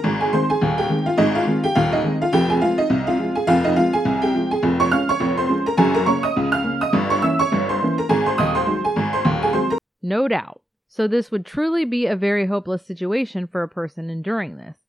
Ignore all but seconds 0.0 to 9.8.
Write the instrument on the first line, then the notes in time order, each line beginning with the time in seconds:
honky-tonk piano
0.04 G#1 G#2
0.21 G#4 G#5
0.33 D#3 G#3 C4 C5 C6
0.50 G#4 G#5
0.61 D#1 D#2
0.78 G4 G5
0.90 D#3 G#3 C4
1.06 F4 F5
1.18 G#1 G#2 D#4 D#5
1.35 F4 F5
1.47 D#3 G#3 C4
1.64 G4 G5
1.75 D#1 D#2 F4 F5
1.93 D#4 D#5
2.04 D#3 G#3 C4
2.22 F4 F5
2.33 F1 F2 G4 G5
2.50 G#4 G#5
2.61 F3 G#3 C4 F4 F5
2.78 D#4 D#5
2.90 C2 C3
3.07 F4 F5
3.19 F3 G#3 C4
3.35 G#4 G#5
3.47 F1 F2 F4 F5
3.64 D#4 D#5
3.76 F3 G#3 C4 F4 F5
3.93 G#4 G#5
4.05 C2 C3
4.22 G4 G5
4.35 F3 G#3 C4
4.51 G#4 G#5
4.63 F1 F2
4.80 C#5 C#6
4.92 F3 G#3 C#4 F5 F6
5.09 C#5 C#6
5.20 F1 F2
5.38 C5 C6
5.49 F3 G#3 C#4
5.66 A#4 A#5
5.77 F#1 F#2 G#4 G#5
5.94 A#4 A#5
6.06 C#3 A#3 C#4 C#5 C#6
6.23 D#5 D#6
6.36 C#2 C#3
6.52 F5 F6
6.64 C#3 A#3 C#4
6.81 D#5 D#6
6.93 G1 G2
7.10 C#5 C#6
7.22 E3 A#3 C#4 E5 E6
7.39 C#5 C#6
7.52 G1 G2
7.69 C5 C6
7.82 E3 A#3 C#4
7.98 A#4 A#5
8.09 G#1 G#2 G#4 G#5
8.26 C5 C6
8.38 D#1 D#2 D#5 D#6
8.55 C5 C6
8.67 F#3 G#3 D#4
8.85 G#4 G#5
8.96 G#1 G#2
9.13 C5 C6
9.25 D#1 D#2
9.43 G#4 G#5
9.53 F#3 G#3 C4 C5 C6
9.70 A#4 A#5